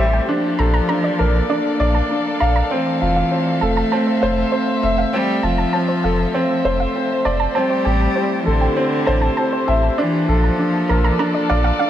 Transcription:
Already playing: G3 A3 C4 E4 G4 A4 C5
0.00 A1 E5
0.13 G5
0.27 F3 A#3 D4
0.38 F5
0.45 A4 D5
0.59 A#1 A4 A#5
0.74 A#5
0.89 D4 A#5
1.04 D5
1.19 A#1 A#4 A5
1.50 D4 D5
1.80 A#1 D5
1.95 A5
2.11 D4
2.40 A#1 F5 A#5
2.56 A#5
2.70 E3 A3 C4 C5
3.01 F1 F4
3.16 F5
3.32 C4
3.38 E5
3.61 F1 A3 A4 A5
3.77 A5
3.92 C4 A5
4.07 C5
4.22 F1 C5 F5
4.52 C4 C5
4.83 F1 E5
4.98 F5
5.13 G3 C4
5.30 C5
5.43 F1 F3 F4 A5
5.58 A5
5.73 C4 A5
5.88 C5
6.04 F1 A4 F5
6.34 C4 C5
6.65 F1 C5
6.80 F5
6.95 C4
7.25 F1 D5 A5
7.40 A5
7.55 G3 A3 C4 A5
7.70 C5
7.85 A1 G4 G5
7.91 E4
8.13 C4 G4 C5
8.46 A1 D3 A4
8.61 G5
8.77 C4
9.07 A1 C5 A5
9.22 A5
9.37 C4 A5
9.53 C5
9.68 A1 E5 G5
9.98 E3 A#3 D4 D5
10.03 F4
10.22 A4
10.28 A#1 F3 A4
10.44 A5
10.59 D4
10.89 A#1 A#4 A#5
11.04 D5 A#5
11.19 D4 A#5
11.34 D5
11.49 A#1 D5 F5
11.64 F5
11.79 D4 F5

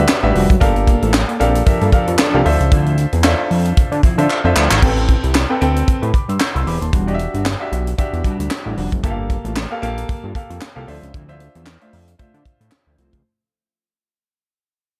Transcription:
Already playing: D4 F#4 G4 B4 E5
0.08 snare, clap
0.23 A1 G3 D4 F#4 G4 B4 E5
0.34 F1 G3 D4 F#4, open hi-hat
0.49 F#1, muted clean electric guitar stroke, kick, closed hi-hat
0.60 G1 A#3 D4 F4 G4 A4 A#4 F5, kick, closed hi-hat
0.76 muted clean electric guitar stroke, closed hi-hat
0.87 A#3 A4 D5, muted clean electric guitar stroke, kick, closed hi-hat
1.02 A1 A#3 E4 F4 A4 C5 E5, closed hi-hat
1.13 muted clean electric guitar stroke, snare, clap
1.28 A#3 A4 D5, muted clean electric guitar stroke, closed hi-hat
1.40 A#1 C4 D4 G4 A4 A#4 C5 F5, closed hi-hat
1.55 muted clean electric guitar stroke, closed hi-hat
1.66 G2 F3 D4 G4 A4 A#4 E5, muted clean electric guitar stroke, kick, closed hi-hat
1.81 G2 A#3 F4 A4, closed hi-hat
1.92 F3 D4 G4 A4 A#4 F5, muted clean electric guitar stroke, kick, closed hi-hat
2.07 F2, muted clean electric guitar stroke, closed hi-hat
2.18 F3 D4 A4, muted clean electric guitar stroke, snare, clap
2.33 C2 A#3 D4 F4 G4 A4 A#4 F5
2.45 D2 F3 C4 D4 E4 F4 A4 C5 E5, open hi-hat
2.60 C#2, muted clean electric guitar stroke, closed hi-hat
2.71 D2 F3 C4 E4, kick, closed hi-hat
2.86 closed hi-hat
2.98 muted clean electric guitar stroke, closed hi-hat
3.13 E2 F3 C4 E4, closed hi-hat
3.24 D4 F4 A4 C5 E5, muted clean electric guitar stroke, snare, clap
3.39 muted clean electric guitar stroke
3.51 F2, open hi-hat
3.65 muted clean electric guitar stroke, closed hi-hat
3.77 kick, closed hi-hat
3.92 D3, muted clean electric guitar stroke, closed hi-hat
4.03 F3 C4 E4, kick, closed hi-hat
4.18 D3 D4 F4 A4 C5 E5, muted clean electric guitar stroke, closed hi-hat
4.30 muted clean electric guitar stroke, clap
4.44 F2 F3 C4 D4 E4 F4 A4 C5 E5
4.55 D2 F3 C4 E4, clap
4.70 G#1, muted clean electric guitar stroke, clap
4.82 C4 G4 A4 B4 G5, kick, crash
4.97 muted clean electric guitar stroke, closed hi-hat
5.08 muted clean electric guitar stroke, kick, closed hi-hat
5.23 C2 C4 G4 B4, closed hi-hat
5.35 muted clean electric guitar stroke, snare, clap
5.49 C4 A4 B4 G5, muted clean electric guitar stroke
5.61 D2 C4 A4 B4 G5, closed hi-hat
5.76 muted clean electric guitar stroke, closed hi-hat
5.87 A2, muted clean electric guitar stroke, kick, closed hi-hat
6.01 A2 C4 G4 B4, closed hi-hat
6.13 B5 D6, muted clean electric guitar stroke, kick, closed hi-hat
6.28 G2 C6 E6, muted clean electric guitar stroke, closed hi-hat
6.40 E6 G6, muted clean electric guitar stroke, snare, clap
6.54 C2 C4 G4 B4 C6 E6, closed hi-hat
6.66 E1 C4 G4 B4 B5 D6, open hi-hat
6.81 D#1 A5 C6, muted clean electric guitar stroke, closed hi-hat
6.92 E1 G3 D4 F#4, kick, closed hi-hat
7.07 D4 F#4 G4 D#5, closed hi-hat
7.14 E5
7.19 muted clean electric guitar stroke, closed hi-hat
7.33 G1 G3 D4 F#4, closed hi-hat
7.45 muted clean electric guitar stroke, snare, clap
7.60 D4 F#4 G4 E5, muted clean electric guitar stroke
7.72 B1, closed hi-hat
7.86 muted clean electric guitar stroke, closed hi-hat
7.98 E2 D4 F#4 G4 E5, muted clean electric guitar stroke, kick, closed hi-hat
8.13 E2, muted clean electric guitar stroke, closed hi-hat
8.24 G3 D4 F#4, kick, closed hi-hat
8.39 D2, muted clean electric guitar stroke, closed hi-hat
8.51 snare, clap
8.65 A1 G3 D4 F#4
8.77 F1 G3 D4 F#4, open hi-hat
8.92 F#1, muted clean electric guitar stroke, kick, closed hi-hat
9.03 G1 A#3 F4 G4 A4 E5, kick, closed hi-hat
9.10 F5
9.18 muted clean electric guitar stroke
9.30 kick, closed hi-hat
9.44 A1 A#3 F4 A4, closed hi-hat
9.56 muted clean electric guitar stroke, snare, clap
9.70 A#3 G4 A4 F5, muted clean electric guitar stroke
9.82 A#1 A#3 G4 A4 F5, closed hi-hat
9.97 muted clean electric guitar stroke, closed hi-hat
10.09 G2, muted clean electric guitar stroke, kick, closed hi-hat
10.23 G2 A#3 F4 A4
10.35 A#3 G4 A4 F5, muted clean electric guitar stroke, kick, closed hi-hat
10.50 F2, closed hi-hat
10.61 muted clean electric guitar stroke, snare, clap
10.75 C2 A#3 F4 G4 A4 F5
10.87 D2 F3 C4 D4 E4 F4 C5 E5, open hi-hat
11.02 C#2, muted clean electric guitar stroke, closed hi-hat
11.14 D2 F3 C4 E4, kick, closed hi-hat
11.28 D4 F4 C5 E5, closed hi-hat
11.40 muted clean electric guitar stroke, closed hi-hat
11.55 E2 F3 C4 E4, closed hi-hat
11.66 snare, clap
11.81 A3 D4 F4 C5 E5, muted clean electric guitar stroke, closed hi-hat
11.93 F2, open hi-hat
12.08 muted clean electric guitar stroke, closed hi-hat
12.19 D3 A3 D4 F4 C5 E5, muted clean electric guitar stroke, kick, closed hi-hat
12.34 D3, muted clean electric guitar stroke, closed hi-hat
12.45 kick, closed hi-hat
12.61 A2, closed hi-hat
12.71 snare, clap
12.86 D2 F3 C4 E4
12.98 C2 F3 A3 C4 E4 F4 C5, closed hi-hat
13.13 C#2, muted clean electric guitar stroke, kick, closed hi-hat

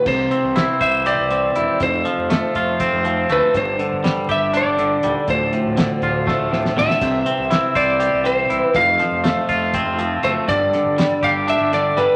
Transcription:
Already playing: D2 A2
0.06 C2 C3 E3 C4 G4 C5, kick, crash
0.31 C4, closed hi-hat
0.43 C2
0.56 E4, snare, closed hi-hat
0.81 C2 C5 E5, kick, closed hi-hat
1.06 G4 D5, closed hi-hat
1.18 C2
1.30 C4, closed hi-hat
1.55 E1 E4, closed hi-hat
1.80 F1 F2 F3 A4 C5, kick, closed hi-hat
2.05 F3, closed hi-hat
2.18 F1
2.30 A3, snare, closed hi-hat
2.55 F1 F4, kick, closed hi-hat
2.80 C4, kick, closed hi-hat
2.92 F1
3.05 F3, closed hi-hat
3.29 D2 A3 B4, closed hi-hat
3.54 G1 G2 G3 D4 C5 D5, kick, closed hi-hat
3.79 D3, closed hi-hat
3.92 G1
4.04 G3, snare, closed hi-hat
4.29 G1 G4 E5, kick, closed hi-hat
4.54 D4 D5, closed hi-hat
4.65 G1
4.79 D3, closed hi-hat
5.03 D#1 G3, closed hi-hat
5.27 D1 D2 F3 D4 C5, kick, closed hi-hat
5.53 A2, closed hi-hat
5.65 D1
5.77 D3, snare, closed hi-hat
6.02 D1 F4, kick, closed hi-hat
6.27 A3, kick, snare
6.39 D1
6.52 A2, snare
6.65 snare
6.76 D1 D3 E5, snare
6.90 snare
7.01 C2 C3 E3 C4 G4 C5, kick, closed hi-hat, crash
7.26 C4, closed hi-hat
7.38 C2
7.50 E4, snare, closed hi-hat
7.75 C2 C5 D5, kick, closed hi-hat
8.00 G4, closed hi-hat
8.13 C2
8.24 C4 C5, closed hi-hat
8.50 C2 E4, closed hi-hat
8.64 B4
8.73 F1 F2 F3 C4 A4 F5, kick, closed hi-hat
8.99 F3, snare, closed hi-hat
9.11 F1
9.24 A3, snare, closed hi-hat
9.49 F1 F4, kick, closed hi-hat
9.74 C4, kick, closed hi-hat
9.85 F1
9.99 F3, closed hi-hat
10.23 F#1 A3 C5, snare, closed hi-hat
10.47 G1 G2 G3 D4 D5, kick, closed hi-hat
10.73 D3, snare, closed hi-hat
10.84 G1
10.98 G3, snare, closed hi-hat
11.23 G1 G4 F5, kick, closed hi-hat
11.47 D4 E5, closed hi-hat
11.60 G1
11.73 D3 D5, snare, closed hi-hat
11.97 G1 G3 B4, closed hi-hat

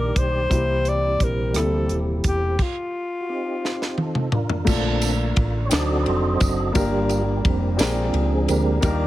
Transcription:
Already playing: A#1 D#3 G3 A#3 D4 D#4 G4 A#4 D5
0.16 B1 C5, kick, closed hi-hat
0.49 C2 C3 E3 G3 A#3 C4 E4 G4, kick, closed hi-hat
0.85 D5, closed hi-hat
1.20 A#1 A#4, kick, closed hi-hat
1.53 D2 G3 A#3 C4 E4 A4, cross-stick, closed hi-hat
1.57 A4
1.89 D#1, closed hi-hat
2.24 E1 G4, kick, closed hi-hat
2.59 kick, crash
2.63 F4
3.21 F#4
3.29 C4 D#4 G4
3.65 snare
3.82 snare
3.97 A4, high tom
4.15 mid tom
4.32 D4 F4 A#4, mid tom
4.49 floor tom
4.65 A#1 D3 A3 A#3 D4 F4 A4, kick, crash, tambourine
4.69 C4 D4 A4
5.02 ride, tambourine
5.36 A1, kick, ride
5.65 C#5
5.69 D2 D3 F#3 C4 D4 D#4 F#4 A4 D5 D#5, snare, ride, tambourine
5.99 B4
6.06 F1 C5, ride
6.40 F#1 A4, kick, ride, tambourine
6.73 G1 G2 G3 A#3 D4 F4 G4 A#4, kick, ride, tambourine
6.77 D4 F4
7.09 ride, tambourine
7.45 F1 C4 D4 G4, kick, ride
7.77 A#1 A#2 F3 G#3 C4 D4 G4 G#4 A#4, ride, tambourine
7.81 snare
8.14 C#2 G#4, ride
8.48 D2 A#3 G4 A#4, ride, tambourine
8.81 D#2 G3 A#3 D4 D#4 F4 G4 A#4 D5, kick, ride, tambourine

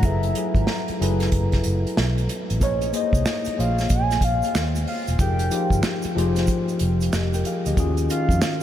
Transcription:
0.02 F#1 F#3 E4 G#4 A4 E5, kick, closed hi-hat
0.07 B4
0.23 closed hi-hat
0.35 F#3 E4 G#4 A4 B4, closed hi-hat
0.55 G#1, kick, closed hi-hat
0.67 snare
0.88 muted fingered electric bass stroke, closed hi-hat
1.00 F#1 F#3 E4 G#4 A4 B4, closed hi-hat
1.20 snare, closed hi-hat
1.32 F#1, kick, closed hi-hat
1.52 kick, snare, closed hi-hat
1.64 F#1, closed hi-hat
1.87 closed hi-hat
1.97 B1, snare
2.18 closed hi-hat
2.29 closed hi-hat
2.50 A1, closed hi-hat
2.60 A#1 A#3 G#4 C5 C#5 D#5, kick, closed hi-hat, shaker
2.81 closed hi-hat, shaker
2.92 A#3 G#4 C5 C#5 D#5, closed hi-hat, shaker
3.13 C2, kick, closed hi-hat, shaker
3.26 finger snap, snare, shaker
3.45 muted fingered electric bass stroke, closed hi-hat, shaker
3.57 A#1 A#3 G#4 C5 C#5 D#5 F5, closed hi-hat
3.78 snare, closed hi-hat, shaker
3.89 A#1 G#5, kick, closed hi-hat, shaker
4.10 snare, closed hi-hat, shaker
4.21 A#1 F5, kick, closed hi-hat
4.43 closed hi-hat, shaker
4.55 D#2, finger snap, snare, shaker
4.75 closed hi-hat, shaker
4.87 F5, open hi-hat
5.07 E1, closed hi-hat, shaker
5.18 F1 F3 D#4 G4 G#4 A#4 G5, kick, closed hi-hat, shaker
5.39 closed hi-hat, shaker
5.51 F3 D#4 G4 G#4 C5, closed hi-hat, shaker
5.70 G1, kick, closed hi-hat, shaker
5.83 finger snap, snare, shaker
6.02 muted fingered electric bass stroke, closed hi-hat, shaker
6.15 F1 F3 D#4 G4 G#4 C5, closed hi-hat
6.36 snare, closed hi-hat, shaker
6.47 kick, closed hi-hat, shaker
6.68 closed hi-hat, shaker
6.79 F1, closed hi-hat
7.01 closed hi-hat, shaker
7.13 F1 G4 D#5, finger snap, snare, shaker
7.34 A#4 G5, closed hi-hat, shaker
7.45 G#4 F5, closed hi-hat
7.66 D2 G4 D#5, closed hi-hat, shaker
7.76 D#2 D#3 C#4 F4 F#4 G#4, kick, closed hi-hat, shaker
7.97 closed hi-hat, shaker
8.08 D#3 C#4 F4 F#4 A#4 F5, closed hi-hat, shaker
8.29 F2, kick, closed hi-hat, shaker
8.42 finger snap, snare, shaker

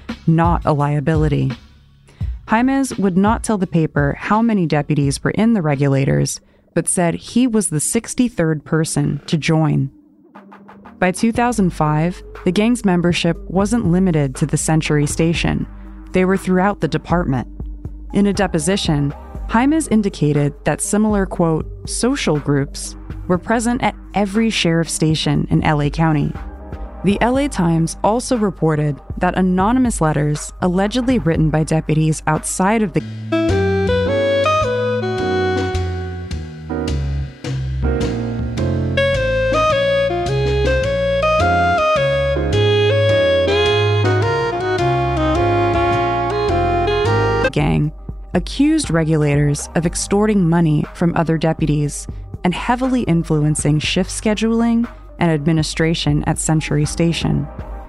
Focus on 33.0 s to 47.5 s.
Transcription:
Already playing: A2
33.32 E4
33.48 F#2 G4, snare, hi-hat pedal, ride
33.87 B4, kick, ride
34.05 G2 B3 C#4 E4 G4 A4 C#5
34.44 D#5, ride
34.61 A2 B4, hi-hat pedal
35.02 F#4
35.17 F#2 B3 C#4 D#4 F#4 A#4, ride
35.57 snare
35.73 F2, hi-hat pedal, ride
36.31 D#2, ride
36.69 B3 C#4 D#4 F#4 A#4
36.87 C#2, hi-hat pedal, ride
37.26 muted upright bass stroke
37.44 C2, snare, ride
37.83 A#3 C4 D#4 F#4 A#4, kick
38.00 A#1, snare, hi-hat pedal, ride
38.39 kick
38.57 F1 A3 C#4 D#4 F4 C5, ride
38.97 C#5
39.13 A1 C5, hi-hat pedal, ride
39.52 D#5, snare
39.69 A#1 C#5, ride
40.10 F4
40.26 C2 G#4, hi-hat pedal, ride
40.46 snare
40.64 C5, snare, ride
40.82 A#1 C#5, ride
41.22 D#5, ride
41.39 F2 G#3 C#4 D#4 F4 C5 F5, hi-hat pedal, ride
41.78 D#5, muted upright bass stroke, ride
41.96 C#2 C#5, ride
42.36 G#3 C#4 D#4 F4 C5
42.52 G#2 G#4, hi-hat pedal, ride
42.91 C#5
43.09 F2 G#3 C#4 D#4 F4 D#5, ride
43.47 F4 G#4, snare
43.65 G#2, hi-hat pedal, ride
44.03 D#4 F#4, snare
44.21 C#2 F4 A#4, ride
44.41 A#1
44.52 C#4 F4
44.59 G#1 D#4 F#4, ride
44.78 C2 C#4 F4, hi-hat pedal, ride
45.17 C4 D#4, ride
45.34 G#1 G#3 C#4 D#4 F4 C5, ride
45.74 C#4 F4, kick, ride
45.91 A#1, hi-hat pedal
46.30 F4 G#4, ride
46.48 F1 G#3 C4 D#4 F4 G4 C5, ride
46.87 F4 G#4
47.04 G#1 G#3 D#4 F4 G4 A#4 C5, hi-hat pedal, ride
47.43 G#4 C5, snare, ride

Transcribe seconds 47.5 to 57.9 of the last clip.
gang, accused regulators of extorting money from other deputies and heavily influencing shift scheduling and administration at Century Station.